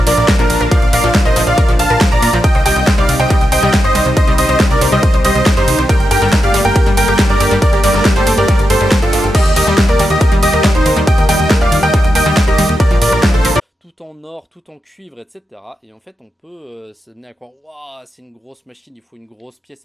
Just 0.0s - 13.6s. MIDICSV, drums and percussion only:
0, 0, Header, 1, 2, 480
1, 0, Start_track
1, 0, Key_signature, -2, "minor"
1, 0, Tempo, 431655
1, 794, Time_signature, 4, 2, 24, 8
1, 15125, End_track
2, 0, Start_track
2, 0, Title_t, "Drums"
2, 74, Note_on_c, 9, 46, 114
2, 74, Note_on_c, 9, 51, 77
2, 185, Note_off_c, 9, 46, 0
2, 185, Note_off_c, 9, 51, 0
2, 194, Note_on_c, 9, 42, 54
2, 305, Note_off_c, 9, 42, 0
2, 314, Note_on_c, 9, 38, 123
2, 314, Note_on_c, 9, 42, 77
2, 314, Note_on_c, 9, 51, 53
2, 315, Note_on_c, 9, 36, 127
2, 425, Note_off_c, 9, 38, 0
2, 425, Note_off_c, 9, 42, 0
2, 425, Note_off_c, 9, 51, 0
2, 426, Note_off_c, 9, 36, 0
2, 434, Note_on_c, 9, 42, 54
2, 546, Note_off_c, 9, 42, 0
2, 554, Note_on_c, 9, 46, 112
2, 554, Note_on_c, 9, 51, 76
2, 666, Note_off_c, 9, 46, 0
2, 666, Note_off_c, 9, 51, 0
2, 674, Note_on_c, 9, 42, 54
2, 786, Note_off_c, 9, 42, 0
2, 795, Note_on_c, 9, 36, 125
2, 795, Note_on_c, 9, 42, 76
2, 795, Note_on_c, 9, 51, 57
2, 906, Note_off_c, 9, 36, 0
2, 906, Note_off_c, 9, 42, 0
2, 906, Note_off_c, 9, 51, 0
2, 915, Note_on_c, 9, 42, 52
2, 1026, Note_off_c, 9, 42, 0
2, 1035, Note_on_c, 9, 46, 115
2, 1035, Note_on_c, 9, 51, 79
2, 1146, Note_off_c, 9, 46, 0
2, 1146, Note_off_c, 9, 51, 0
2, 1155, Note_on_c, 9, 42, 53
2, 1267, Note_off_c, 9, 42, 0
2, 1275, Note_on_c, 9, 36, 127
2, 1275, Note_on_c, 9, 38, 123
2, 1275, Note_on_c, 9, 42, 76
2, 1275, Note_on_c, 9, 51, 58
2, 1386, Note_off_c, 9, 36, 0
2, 1386, Note_off_c, 9, 38, 0
2, 1386, Note_off_c, 9, 42, 0
2, 1386, Note_off_c, 9, 51, 0
2, 1395, Note_on_c, 9, 42, 51
2, 1506, Note_off_c, 9, 42, 0
2, 1515, Note_on_c, 9, 46, 113
2, 1515, Note_on_c, 9, 51, 81
2, 1626, Note_off_c, 9, 46, 0
2, 1626, Note_off_c, 9, 51, 0
2, 1635, Note_on_c, 9, 42, 52
2, 1746, Note_off_c, 9, 42, 0
2, 1754, Note_on_c, 9, 36, 124
2, 1754, Note_on_c, 9, 42, 75
2, 1754, Note_on_c, 9, 51, 55
2, 1865, Note_off_c, 9, 42, 0
2, 1865, Note_off_c, 9, 51, 0
2, 1866, Note_off_c, 9, 36, 0
2, 1874, Note_on_c, 9, 42, 54
2, 1985, Note_off_c, 9, 42, 0
2, 1994, Note_on_c, 9, 46, 114
2, 1994, Note_on_c, 9, 51, 79
2, 2105, Note_off_c, 9, 46, 0
2, 2105, Note_off_c, 9, 51, 0
2, 2114, Note_on_c, 9, 42, 51
2, 2226, Note_off_c, 9, 42, 0
2, 2234, Note_on_c, 9, 36, 126
2, 2234, Note_on_c, 9, 38, 122
2, 2234, Note_on_c, 9, 42, 76
2, 2234, Note_on_c, 9, 51, 57
2, 2345, Note_off_c, 9, 38, 0
2, 2345, Note_off_c, 9, 42, 0
2, 2345, Note_off_c, 9, 51, 0
2, 2346, Note_off_c, 9, 36, 0
2, 2354, Note_on_c, 9, 42, 52
2, 2465, Note_off_c, 9, 42, 0
2, 2474, Note_on_c, 9, 46, 109
2, 2474, Note_on_c, 9, 51, 80
2, 2585, Note_off_c, 9, 46, 0
2, 2585, Note_off_c, 9, 51, 0
2, 2594, Note_on_c, 9, 42, 51
2, 2705, Note_off_c, 9, 42, 0
2, 2714, Note_on_c, 9, 36, 121
2, 2714, Note_on_c, 9, 42, 76
2, 2714, Note_on_c, 9, 51, 57
2, 2825, Note_off_c, 9, 36, 0
2, 2825, Note_off_c, 9, 42, 0
2, 2825, Note_off_c, 9, 51, 0
2, 2834, Note_on_c, 9, 42, 52
2, 2945, Note_off_c, 9, 42, 0
2, 2954, Note_on_c, 9, 46, 109
2, 2954, Note_on_c, 9, 51, 82
2, 3065, Note_off_c, 9, 46, 0
2, 3065, Note_off_c, 9, 51, 0
2, 3074, Note_on_c, 9, 42, 52
2, 3185, Note_off_c, 9, 42, 0
2, 3194, Note_on_c, 9, 36, 123
2, 3194, Note_on_c, 9, 38, 116
2, 3194, Note_on_c, 9, 42, 79
2, 3194, Note_on_c, 9, 51, 57
2, 3305, Note_off_c, 9, 36, 0
2, 3306, Note_off_c, 9, 38, 0
2, 3306, Note_off_c, 9, 42, 0
2, 3306, Note_off_c, 9, 51, 0
2, 3315, Note_on_c, 9, 42, 53
2, 3426, Note_off_c, 9, 42, 0
2, 3434, Note_on_c, 9, 46, 113
2, 3434, Note_on_c, 9, 51, 81
2, 3545, Note_off_c, 9, 46, 0
2, 3545, Note_off_c, 9, 51, 0
2, 3555, Note_on_c, 9, 42, 52
2, 3666, Note_off_c, 9, 42, 0
2, 3674, Note_on_c, 9, 36, 122
2, 3674, Note_on_c, 9, 42, 76
2, 3674, Note_on_c, 9, 51, 57
2, 3785, Note_off_c, 9, 36, 0
2, 3785, Note_off_c, 9, 42, 0
2, 3785, Note_off_c, 9, 51, 0
2, 3794, Note_on_c, 9, 42, 53
2, 3906, Note_off_c, 9, 42, 0
2, 3914, Note_on_c, 9, 46, 109
2, 3914, Note_on_c, 9, 51, 80
2, 4026, Note_off_c, 9, 46, 0
2, 4026, Note_off_c, 9, 51, 0
2, 4034, Note_on_c, 9, 42, 50
2, 4146, Note_off_c, 9, 42, 0
2, 4154, Note_on_c, 9, 36, 121
2, 4154, Note_on_c, 9, 38, 116
2, 4154, Note_on_c, 9, 42, 76
2, 4154, Note_on_c, 9, 51, 57
2, 4265, Note_off_c, 9, 36, 0
2, 4265, Note_off_c, 9, 38, 0
2, 4265, Note_off_c, 9, 42, 0
2, 4265, Note_off_c, 9, 51, 0
2, 4274, Note_on_c, 9, 42, 54
2, 4385, Note_off_c, 9, 42, 0
2, 4394, Note_on_c, 9, 46, 112
2, 4394, Note_on_c, 9, 51, 78
2, 4505, Note_off_c, 9, 46, 0
2, 4505, Note_off_c, 9, 51, 0
2, 4514, Note_on_c, 9, 42, 54
2, 4625, Note_off_c, 9, 42, 0
2, 4634, Note_on_c, 9, 36, 115
2, 4634, Note_on_c, 9, 42, 79
2, 4634, Note_on_c, 9, 51, 59
2, 4745, Note_off_c, 9, 36, 0
2, 4745, Note_off_c, 9, 42, 0
2, 4745, Note_off_c, 9, 51, 0
2, 4754, Note_on_c, 9, 42, 53
2, 4865, Note_off_c, 9, 42, 0
2, 4874, Note_on_c, 9, 46, 104
2, 4874, Note_on_c, 9, 51, 84
2, 4985, Note_off_c, 9, 46, 0
2, 4985, Note_off_c, 9, 51, 0
2, 4994, Note_on_c, 9, 42, 53
2, 5105, Note_off_c, 9, 42, 0
2, 5114, Note_on_c, 9, 36, 119
2, 5114, Note_on_c, 9, 38, 115
2, 5114, Note_on_c, 9, 42, 81
2, 5114, Note_on_c, 9, 51, 58
2, 5225, Note_off_c, 9, 36, 0
2, 5225, Note_off_c, 9, 38, 0
2, 5225, Note_off_c, 9, 42, 0
2, 5225, Note_off_c, 9, 51, 0
2, 5234, Note_on_c, 9, 42, 54
2, 5345, Note_off_c, 9, 42, 0
2, 5353, Note_on_c, 9, 46, 105
2, 5353, Note_on_c, 9, 51, 86
2, 5464, Note_off_c, 9, 46, 0
2, 5464, Note_off_c, 9, 51, 0
2, 5473, Note_on_c, 9, 42, 52
2, 5585, Note_off_c, 9, 42, 0
2, 5593, Note_on_c, 9, 42, 80
2, 5593, Note_on_c, 9, 51, 59
2, 5594, Note_on_c, 9, 36, 118
2, 5704, Note_off_c, 9, 42, 0
2, 5704, Note_off_c, 9, 51, 0
2, 5705, Note_off_c, 9, 36, 0
2, 5713, Note_on_c, 9, 42, 54
2, 5824, Note_off_c, 9, 42, 0
2, 5833, Note_on_c, 9, 46, 105
2, 5833, Note_on_c, 9, 51, 85
2, 5944, Note_off_c, 9, 46, 0
2, 5944, Note_off_c, 9, 51, 0
2, 5954, Note_on_c, 9, 42, 55
2, 6065, Note_off_c, 9, 42, 0
2, 6074, Note_on_c, 9, 36, 121
2, 6074, Note_on_c, 9, 38, 117
2, 6074, Note_on_c, 9, 42, 80
2, 6074, Note_on_c, 9, 51, 60
2, 6185, Note_off_c, 9, 36, 0
2, 6185, Note_off_c, 9, 38, 0
2, 6185, Note_off_c, 9, 42, 0
2, 6185, Note_off_c, 9, 51, 0
2, 6194, Note_on_c, 9, 42, 53
2, 6305, Note_off_c, 9, 42, 0
2, 6314, Note_on_c, 9, 46, 105
2, 6314, Note_on_c, 9, 51, 84
2, 6425, Note_off_c, 9, 46, 0
2, 6425, Note_off_c, 9, 51, 0
2, 6434, Note_on_c, 9, 42, 53
2, 6546, Note_off_c, 9, 42, 0
2, 6554, Note_on_c, 9, 36, 114
2, 6554, Note_on_c, 9, 42, 83
2, 6554, Note_on_c, 9, 51, 61
2, 6665, Note_off_c, 9, 36, 0
2, 6666, Note_off_c, 9, 42, 0
2, 6666, Note_off_c, 9, 51, 0
2, 6674, Note_on_c, 9, 42, 56
2, 6785, Note_off_c, 9, 42, 0
2, 6794, Note_on_c, 9, 46, 105
2, 6794, Note_on_c, 9, 51, 88
2, 6905, Note_off_c, 9, 46, 0
2, 6905, Note_off_c, 9, 51, 0
2, 6914, Note_on_c, 9, 42, 56
2, 7026, Note_off_c, 9, 42, 0
2, 7034, Note_on_c, 9, 36, 117
2, 7034, Note_on_c, 9, 38, 121
2, 7034, Note_on_c, 9, 42, 83
2, 7034, Note_on_c, 9, 51, 62
2, 7145, Note_off_c, 9, 36, 0
2, 7145, Note_off_c, 9, 38, 0
2, 7145, Note_off_c, 9, 42, 0
2, 7145, Note_off_c, 9, 51, 0
2, 7154, Note_on_c, 9, 42, 57
2, 7265, Note_off_c, 9, 42, 0
2, 7274, Note_on_c, 9, 46, 105
2, 7274, Note_on_c, 9, 51, 85
2, 7385, Note_off_c, 9, 46, 0
2, 7385, Note_off_c, 9, 51, 0
2, 7393, Note_on_c, 9, 42, 57
2, 7505, Note_off_c, 9, 42, 0
2, 7514, Note_on_c, 9, 36, 119
2, 7514, Note_on_c, 9, 42, 83
2, 7514, Note_on_c, 9, 51, 61
2, 7625, Note_off_c, 9, 36, 0
2, 7625, Note_off_c, 9, 42, 0
2, 7625, Note_off_c, 9, 51, 0
2, 7633, Note_on_c, 9, 42, 57
2, 7745, Note_off_c, 9, 42, 0
2, 7753, Note_on_c, 9, 46, 104
2, 7753, Note_on_c, 9, 51, 87
2, 7865, Note_off_c, 9, 46, 0
2, 7865, Note_off_c, 9, 51, 0
2, 7873, Note_on_c, 9, 42, 56
2, 7984, Note_off_c, 9, 42, 0
2, 7993, Note_on_c, 9, 38, 122
2, 7993, Note_on_c, 9, 42, 82
2, 7993, Note_on_c, 9, 51, 62
2, 7994, Note_on_c, 9, 36, 116
2, 8104, Note_off_c, 9, 38, 0
2, 8104, Note_off_c, 9, 42, 0
2, 8104, Note_off_c, 9, 51, 0
2, 8105, Note_off_c, 9, 36, 0
2, 8113, Note_on_c, 9, 42, 57
2, 8224, Note_off_c, 9, 42, 0
2, 8233, Note_on_c, 9, 46, 105
2, 8233, Note_on_c, 9, 51, 88
2, 8344, Note_off_c, 9, 46, 0
2, 8344, Note_off_c, 9, 51, 0
2, 8353, Note_on_c, 9, 42, 57
2, 8465, Note_off_c, 9, 42, 0
2, 8473, Note_on_c, 9, 42, 84
2, 8473, Note_on_c, 9, 51, 58
2, 8474, Note_on_c, 9, 36, 119
2, 8584, Note_off_c, 9, 42, 0
2, 8584, Note_off_c, 9, 51, 0
2, 8585, Note_off_c, 9, 36, 0
2, 8594, Note_on_c, 9, 42, 55
2, 8705, Note_off_c, 9, 42, 0
2, 8714, Note_on_c, 9, 46, 108
2, 8714, Note_on_c, 9, 51, 85
2, 8825, Note_off_c, 9, 46, 0
2, 8825, Note_off_c, 9, 51, 0
2, 8833, Note_on_c, 9, 38, 39
2, 8944, Note_off_c, 9, 38, 0
2, 8953, Note_on_c, 9, 38, 125
2, 8953, Note_on_c, 9, 42, 86
2, 8953, Note_on_c, 9, 51, 60
2, 8954, Note_on_c, 9, 36, 118
2, 9064, Note_off_c, 9, 38, 0
2, 9064, Note_off_c, 9, 42, 0
2, 9064, Note_off_c, 9, 51, 0
2, 9065, Note_off_c, 9, 36, 0
2, 9074, Note_on_c, 9, 42, 57
2, 9185, Note_off_c, 9, 42, 0
2, 9194, Note_on_c, 9, 46, 108
2, 9194, Note_on_c, 9, 51, 81
2, 9305, Note_off_c, 9, 46, 0
2, 9305, Note_off_c, 9, 51, 0
2, 9314, Note_on_c, 9, 42, 56
2, 9425, Note_off_c, 9, 42, 0
2, 9434, Note_on_c, 9, 36, 116
2, 9434, Note_on_c, 9, 42, 82
2, 9434, Note_on_c, 9, 51, 59
2, 9545, Note_off_c, 9, 36, 0
2, 9545, Note_off_c, 9, 42, 0
2, 9545, Note_off_c, 9, 51, 0
2, 9554, Note_on_c, 9, 42, 59
2, 9665, Note_off_c, 9, 42, 0
2, 9674, Note_on_c, 9, 46, 106
2, 9674, Note_on_c, 9, 51, 83
2, 9785, Note_off_c, 9, 46, 0
2, 9785, Note_off_c, 9, 51, 0
2, 9794, Note_on_c, 9, 42, 56
2, 9905, Note_off_c, 9, 42, 0
2, 9914, Note_on_c, 9, 36, 117
2, 9914, Note_on_c, 9, 38, 124
2, 9914, Note_on_c, 9, 42, 84
2, 9914, Note_on_c, 9, 51, 59
2, 10025, Note_off_c, 9, 36, 0
2, 10025, Note_off_c, 9, 38, 0
2, 10025, Note_off_c, 9, 42, 0
2, 10025, Note_off_c, 9, 51, 0
2, 10034, Note_on_c, 9, 42, 59
2, 10145, Note_off_c, 9, 42, 0
2, 10154, Note_on_c, 9, 46, 104
2, 10154, Note_on_c, 9, 51, 83
2, 10265, Note_off_c, 9, 46, 0
2, 10265, Note_off_c, 9, 51, 0
2, 10274, Note_on_c, 9, 42, 59
2, 10385, Note_off_c, 9, 42, 0
2, 10394, Note_on_c, 9, 36, 117
2, 10394, Note_on_c, 9, 42, 84
2, 10394, Note_on_c, 9, 49, 78
2, 10394, Note_on_c, 9, 51, 58
2, 10505, Note_off_c, 9, 36, 0
2, 10505, Note_off_c, 9, 42, 0
2, 10505, Note_off_c, 9, 49, 0
2, 10505, Note_off_c, 9, 51, 0
2, 10514, Note_on_c, 9, 42, 57
2, 10625, Note_off_c, 9, 42, 0
2, 10634, Note_on_c, 9, 46, 109
2, 10634, Note_on_c, 9, 51, 83
2, 10745, Note_off_c, 9, 46, 0
2, 10745, Note_off_c, 9, 51, 0
2, 10754, Note_on_c, 9, 42, 57
2, 10865, Note_off_c, 9, 42, 0
2, 10873, Note_on_c, 9, 38, 127
2, 10873, Note_on_c, 9, 42, 84
2, 10873, Note_on_c, 9, 51, 58
2, 10874, Note_on_c, 9, 36, 125
2, 10984, Note_off_c, 9, 38, 0
2, 10984, Note_off_c, 9, 42, 0
2, 10984, Note_off_c, 9, 51, 0
2, 10985, Note_off_c, 9, 36, 0
2, 10993, Note_on_c, 9, 42, 57
2, 11105, Note_off_c, 9, 42, 0
2, 11113, Note_on_c, 9, 46, 106
2, 11113, Note_on_c, 9, 51, 82
2, 11224, Note_off_c, 9, 46, 0
2, 11224, Note_off_c, 9, 51, 0
2, 11234, Note_on_c, 9, 42, 56
2, 11345, Note_off_c, 9, 42, 0
2, 11354, Note_on_c, 9, 36, 123
2, 11354, Note_on_c, 9, 42, 83
2, 11354, Note_on_c, 9, 51, 56
2, 11465, Note_off_c, 9, 36, 0
2, 11465, Note_off_c, 9, 42, 0
2, 11465, Note_off_c, 9, 51, 0
2, 11474, Note_on_c, 9, 42, 57
2, 11585, Note_off_c, 9, 42, 0
2, 11594, Note_on_c, 9, 46, 107
2, 11594, Note_on_c, 9, 51, 79
2, 11705, Note_off_c, 9, 46, 0
2, 11705, Note_off_c, 9, 51, 0
2, 11714, Note_on_c, 9, 42, 56
2, 11825, Note_off_c, 9, 42, 0
2, 11834, Note_on_c, 9, 36, 125
2, 11834, Note_on_c, 9, 38, 126
2, 11834, Note_on_c, 9, 42, 82
2, 11834, Note_on_c, 9, 51, 58
2, 11945, Note_off_c, 9, 36, 0
2, 11945, Note_off_c, 9, 38, 0
2, 11945, Note_off_c, 9, 42, 0
2, 11945, Note_off_c, 9, 51, 0
2, 11954, Note_on_c, 9, 42, 58
2, 12065, Note_off_c, 9, 42, 0
2, 12074, Note_on_c, 9, 46, 106
2, 12074, Note_on_c, 9, 51, 79
2, 12185, Note_off_c, 9, 46, 0
2, 12185, Note_off_c, 9, 51, 0
2, 12193, Note_on_c, 9, 42, 59
2, 12305, Note_off_c, 9, 42, 0
2, 12313, Note_on_c, 9, 42, 83
2, 12313, Note_on_c, 9, 51, 55
2, 12314, Note_on_c, 9, 36, 127
2, 12424, Note_off_c, 9, 42, 0
2, 12424, Note_off_c, 9, 51, 0
2, 12425, Note_off_c, 9, 36, 0
2, 12433, Note_on_c, 9, 42, 56
2, 12544, Note_off_c, 9, 42, 0
2, 12553, Note_on_c, 9, 46, 116
2, 12553, Note_on_c, 9, 51, 78
2, 12664, Note_off_c, 9, 46, 0
2, 12664, Note_off_c, 9, 51, 0
2, 12673, Note_on_c, 9, 42, 56
2, 12784, Note_off_c, 9, 42, 0
2, 12793, Note_on_c, 9, 38, 126
2, 12793, Note_on_c, 9, 42, 83
2, 12793, Note_on_c, 9, 51, 56
2, 12794, Note_on_c, 9, 36, 127
2, 12904, Note_off_c, 9, 38, 0
2, 12904, Note_off_c, 9, 42, 0
2, 12904, Note_off_c, 9, 51, 0
2, 12905, Note_off_c, 9, 36, 0
2, 12913, Note_on_c, 9, 42, 54
2, 13024, Note_off_c, 9, 42, 0
2, 13033, Note_on_c, 9, 46, 112
2, 13033, Note_on_c, 9, 51, 78
2, 13144, Note_off_c, 9, 46, 0
2, 13144, Note_off_c, 9, 51, 0
2, 13154, Note_on_c, 9, 42, 54
2, 13265, Note_off_c, 9, 42, 0
2, 13273, Note_on_c, 9, 36, 123
2, 13273, Note_on_c, 9, 42, 82
2, 13273, Note_on_c, 9, 51, 54
2, 13385, Note_off_c, 9, 36, 0
2, 13385, Note_off_c, 9, 42, 0
2, 13385, Note_off_c, 9, 51, 0
2, 13394, Note_on_c, 9, 42, 56
2, 13505, Note_off_c, 9, 42, 0
2, 13514, Note_on_c, 9, 46, 113
2, 13514, Note_on_c, 9, 51, 78
2, 13625, Note_off_c, 9, 46, 0
2, 13625, Note_off_c, 9, 51, 0
2, 13634, Note_on_c, 9, 42, 56
2, 13745, Note_off_c, 9, 42, 0
2, 13754, Note_on_c, 9, 36, 127
2, 13754, Note_on_c, 9, 38, 127
2, 13754, Note_on_c, 9, 42, 81
2, 13754, Note_on_c, 9, 51, 56
2, 13865, Note_off_c, 9, 36, 0
2, 13865, Note_off_c, 9, 38, 0
2, 13865, Note_off_c, 9, 42, 0
2, 13865, Note_off_c, 9, 51, 0
2, 13874, Note_on_c, 9, 42, 55
2, 13985, Note_off_c, 9, 42, 0
2, 13994, Note_on_c, 9, 46, 114
2, 13994, Note_on_c, 9, 51, 77
2, 14105, Note_off_c, 9, 46, 0
2, 14105, Note_off_c, 9, 51, 0
2, 14114, Note_on_c, 9, 42, 56
2, 14225, Note_off_c, 9, 42, 0
2, 14234, Note_on_c, 9, 36, 127
2, 14234, Note_on_c, 9, 42, 78
2, 14234, Note_on_c, 9, 51, 52
2, 14345, Note_off_c, 9, 36, 0
2, 14345, Note_off_c, 9, 42, 0
2, 14345, Note_off_c, 9, 51, 0
2, 14354, Note_on_c, 9, 42, 55
2, 14465, Note_off_c, 9, 42, 0
2, 14474, Note_on_c, 9, 46, 120
2, 14474, Note_on_c, 9, 51, 77
2, 14585, Note_off_c, 9, 46, 0
2, 14585, Note_off_c, 9, 51, 0
2, 14594, Note_on_c, 9, 42, 53
2, 14705, Note_off_c, 9, 42, 0
2, 14714, Note_on_c, 9, 36, 127
2, 14714, Note_on_c, 9, 38, 127
2, 14714, Note_on_c, 9, 42, 82
2, 14714, Note_on_c, 9, 51, 57
2, 14825, Note_off_c, 9, 36, 0
2, 14825, Note_off_c, 9, 38, 0
2, 14825, Note_off_c, 9, 42, 0
2, 14825, Note_off_c, 9, 51, 0
2, 14834, Note_on_c, 9, 42, 53
2, 14945, Note_off_c, 9, 42, 0
2, 14954, Note_on_c, 9, 46, 116
2, 14954, Note_on_c, 9, 51, 75
2, 15065, Note_off_c, 9, 46, 0
2, 15065, Note_off_c, 9, 51, 0
2, 15074, Note_on_c, 9, 42, 52
2, 15125, Note_off_c, 9, 42, 0
2, 15125, End_track
0, 0, End_of_file